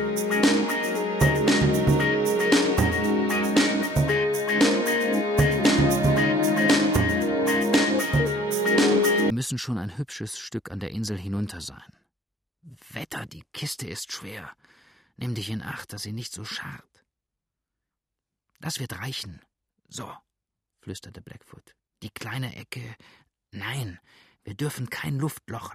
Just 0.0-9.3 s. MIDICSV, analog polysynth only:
0, 0, Header, 1, 2, 480
1, 0, Start_track
1, 0, Tempo, 521739
1, 1837, Time_signature, 4, 2, 24, 8
1, 8559, End_track
2, 0, Start_track
2, 0, Title_t, "Analog polysynth"
2, 0, Program_c, 0, 90
2, 279, Note_on_c, 0, 56, 81
2, 281, Note_on_c, 0, 61, 73
2, 283, Note_on_c, 0, 63, 73
2, 286, Note_on_c, 0, 66, 74
2, 288, Note_on_c, 0, 70, 91
2, 378, Note_off_c, 0, 56, 0
2, 379, Note_off_c, 0, 61, 0
2, 380, Note_off_c, 0, 63, 0
2, 381, Note_off_c, 0, 66, 0
2, 382, Note_off_c, 0, 70, 0
2, 392, Note_on_c, 0, 56, 89
2, 393, Note_on_c, 0, 61, 84
2, 397, Note_on_c, 0, 63, 82
2, 399, Note_on_c, 0, 66, 82
2, 402, Note_on_c, 0, 70, 100
2, 573, Note_off_c, 0, 56, 0
2, 574, Note_off_c, 0, 61, 0
2, 575, Note_off_c, 0, 63, 0
2, 576, Note_off_c, 0, 66, 0
2, 578, Note_off_c, 0, 70, 0
2, 759, Note_on_c, 0, 56, 76
2, 762, Note_on_c, 0, 61, 69
2, 764, Note_on_c, 0, 63, 69
2, 767, Note_on_c, 0, 66, 69
2, 769, Note_on_c, 0, 70, 83
2, 933, Note_off_c, 0, 56, 0
2, 934, Note_off_c, 0, 61, 0
2, 935, Note_off_c, 0, 63, 0
2, 937, Note_off_c, 0, 66, 0
2, 937, Note_off_c, 0, 70, 0
2, 1237, Note_on_c, 0, 56, 89
2, 1241, Note_on_c, 0, 61, 85
2, 1247, Note_on_c, 0, 63, 83
2, 1250, Note_on_c, 0, 66, 83
2, 1256, Note_on_c, 0, 75, 99
2, 2170, Note_off_c, 0, 56, 0
2, 2172, Note_off_c, 0, 61, 0
2, 2175, Note_off_c, 0, 63, 0
2, 2177, Note_off_c, 0, 66, 0
2, 2180, Note_off_c, 0, 75, 0
2, 2200, Note_on_c, 0, 56, 89
2, 2202, Note_on_c, 0, 61, 84
2, 2206, Note_on_c, 0, 63, 84
2, 2209, Note_on_c, 0, 66, 84
2, 2210, Note_on_c, 0, 70, 102
2, 2288, Note_off_c, 0, 56, 0
2, 2289, Note_off_c, 0, 61, 0
2, 2291, Note_off_c, 0, 63, 0
2, 2292, Note_off_c, 0, 66, 0
2, 2293, Note_off_c, 0, 70, 0
2, 2315, Note_on_c, 0, 56, 79
2, 2316, Note_on_c, 0, 61, 72
2, 2319, Note_on_c, 0, 63, 70
2, 2320, Note_on_c, 0, 66, 72
2, 2322, Note_on_c, 0, 70, 88
2, 2494, Note_off_c, 0, 56, 0
2, 2495, Note_off_c, 0, 61, 0
2, 2497, Note_off_c, 0, 63, 0
2, 2497, Note_off_c, 0, 66, 0
2, 2498, Note_off_c, 0, 70, 0
2, 2677, Note_on_c, 0, 56, 83
2, 2681, Note_on_c, 0, 61, 74
2, 2686, Note_on_c, 0, 63, 74
2, 2689, Note_on_c, 0, 66, 72
2, 2695, Note_on_c, 0, 68, 89
2, 3370, Note_off_c, 0, 56, 0
2, 3372, Note_off_c, 0, 61, 0
2, 3374, Note_off_c, 0, 63, 0
2, 3376, Note_off_c, 0, 66, 0
2, 3379, Note_off_c, 0, 68, 0
2, 3398, Note_on_c, 0, 56, 85
2, 3401, Note_on_c, 0, 61, 78
2, 3403, Note_on_c, 0, 63, 77
2, 3404, Note_on_c, 0, 66, 76
2, 3407, Note_on_c, 0, 70, 92
2, 3504, Note_off_c, 0, 56, 0
2, 3506, Note_off_c, 0, 61, 0
2, 3507, Note_off_c, 0, 63, 0
2, 3508, Note_off_c, 0, 66, 0
2, 3509, Note_off_c, 0, 70, 0
2, 4120, Note_on_c, 0, 56, 79
2, 4122, Note_on_c, 0, 61, 75
2, 4124, Note_on_c, 0, 63, 75
2, 4126, Note_on_c, 0, 65, 75
2, 4129, Note_on_c, 0, 72, 87
2, 4218, Note_off_c, 0, 56, 0
2, 4219, Note_off_c, 0, 61, 0
2, 4221, Note_off_c, 0, 63, 0
2, 4221, Note_off_c, 0, 65, 0
2, 4223, Note_off_c, 0, 72, 0
2, 4232, Note_on_c, 0, 56, 90
2, 4235, Note_on_c, 0, 61, 81
2, 4237, Note_on_c, 0, 63, 82
2, 4239, Note_on_c, 0, 65, 82
2, 4241, Note_on_c, 0, 72, 97
2, 4413, Note_off_c, 0, 56, 0
2, 4414, Note_off_c, 0, 61, 0
2, 4415, Note_off_c, 0, 63, 0
2, 4417, Note_off_c, 0, 65, 0
2, 4418, Note_off_c, 0, 72, 0
2, 4597, Note_on_c, 0, 56, 75
2, 4599, Note_on_c, 0, 61, 68
2, 4601, Note_on_c, 0, 63, 71
2, 4604, Note_on_c, 0, 65, 72
2, 4606, Note_on_c, 0, 72, 83
2, 4772, Note_off_c, 0, 56, 0
2, 4773, Note_off_c, 0, 61, 0
2, 4774, Note_off_c, 0, 63, 0
2, 4775, Note_off_c, 0, 65, 0
2, 4776, Note_off_c, 0, 72, 0
2, 5072, Note_on_c, 0, 56, 88
2, 5077, Note_on_c, 0, 61, 81
2, 5082, Note_on_c, 0, 63, 82
2, 5085, Note_on_c, 0, 65, 81
2, 5091, Note_on_c, 0, 75, 102
2, 6007, Note_off_c, 0, 56, 0
2, 6010, Note_off_c, 0, 61, 0
2, 6012, Note_off_c, 0, 63, 0
2, 6014, Note_off_c, 0, 65, 0
2, 6017, Note_off_c, 0, 75, 0
2, 6037, Note_on_c, 0, 56, 92
2, 6040, Note_on_c, 0, 61, 86
2, 6042, Note_on_c, 0, 63, 83
2, 6045, Note_on_c, 0, 65, 83
2, 6047, Note_on_c, 0, 72, 103
2, 6127, Note_off_c, 0, 56, 0
2, 6128, Note_off_c, 0, 61, 0
2, 6129, Note_off_c, 0, 63, 0
2, 6131, Note_off_c, 0, 65, 0
2, 6132, Note_off_c, 0, 72, 0
2, 6154, Note_on_c, 0, 56, 78
2, 6156, Note_on_c, 0, 61, 73
2, 6159, Note_on_c, 0, 63, 72
2, 6161, Note_on_c, 0, 65, 72
2, 6163, Note_on_c, 0, 72, 87
2, 6334, Note_off_c, 0, 56, 0
2, 6335, Note_off_c, 0, 61, 0
2, 6336, Note_off_c, 0, 63, 0
2, 6337, Note_off_c, 0, 65, 0
2, 6339, Note_off_c, 0, 72, 0
2, 6514, Note_on_c, 0, 56, 84
2, 6519, Note_on_c, 0, 61, 75
2, 6523, Note_on_c, 0, 63, 75
2, 6528, Note_on_c, 0, 65, 74
2, 6532, Note_on_c, 0, 70, 90
2, 7209, Note_off_c, 0, 56, 0
2, 7211, Note_off_c, 0, 61, 0
2, 7213, Note_off_c, 0, 63, 0
2, 7215, Note_off_c, 0, 65, 0
2, 7218, Note_off_c, 0, 70, 0
2, 7238, Note_on_c, 0, 56, 85
2, 7241, Note_on_c, 0, 61, 79
2, 7243, Note_on_c, 0, 63, 77
2, 7244, Note_on_c, 0, 65, 78
2, 7247, Note_on_c, 0, 72, 93
2, 7341, Note_off_c, 0, 56, 0
2, 7342, Note_off_c, 0, 61, 0
2, 7343, Note_off_c, 0, 63, 0
2, 7344, Note_off_c, 0, 65, 0
2, 7346, Note_off_c, 0, 72, 0
2, 7960, Note_on_c, 0, 56, 83
2, 7960, Note_on_c, 0, 61, 77
2, 7964, Note_on_c, 0, 63, 76
2, 7967, Note_on_c, 0, 66, 76
2, 7968, Note_on_c, 0, 70, 88
2, 8059, Note_off_c, 0, 56, 0
2, 8059, Note_off_c, 0, 61, 0
2, 8060, Note_off_c, 0, 63, 0
2, 8062, Note_off_c, 0, 66, 0
2, 8063, Note_off_c, 0, 70, 0
2, 8072, Note_on_c, 0, 56, 90
2, 8075, Note_on_c, 0, 61, 82
2, 8076, Note_on_c, 0, 63, 86
2, 8079, Note_on_c, 0, 66, 85
2, 8082, Note_on_c, 0, 70, 97
2, 8253, Note_off_c, 0, 56, 0
2, 8255, Note_off_c, 0, 61, 0
2, 8255, Note_off_c, 0, 63, 0
2, 8257, Note_off_c, 0, 66, 0
2, 8258, Note_off_c, 0, 70, 0
2, 8439, Note_on_c, 0, 56, 77
2, 8440, Note_on_c, 0, 61, 71
2, 8442, Note_on_c, 0, 63, 72
2, 8445, Note_on_c, 0, 66, 70
2, 8448, Note_on_c, 0, 70, 84
2, 8559, Note_off_c, 0, 56, 0
2, 8559, Note_off_c, 0, 61, 0
2, 8559, Note_off_c, 0, 63, 0
2, 8559, Note_off_c, 0, 66, 0
2, 8559, Note_off_c, 0, 70, 0
2, 8559, End_track
0, 0, End_of_file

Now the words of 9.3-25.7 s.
müssen schon ein hübsches Stück an der Insel hinunter sein. Wetter, die Kiste ist schwer. Nimm dich in Acht, dass sie nicht so scharrt. Das wird reichen. So, flüsterte Blackfoot. Die kleine Ecke. Nein, wir dürfen kein Luftloch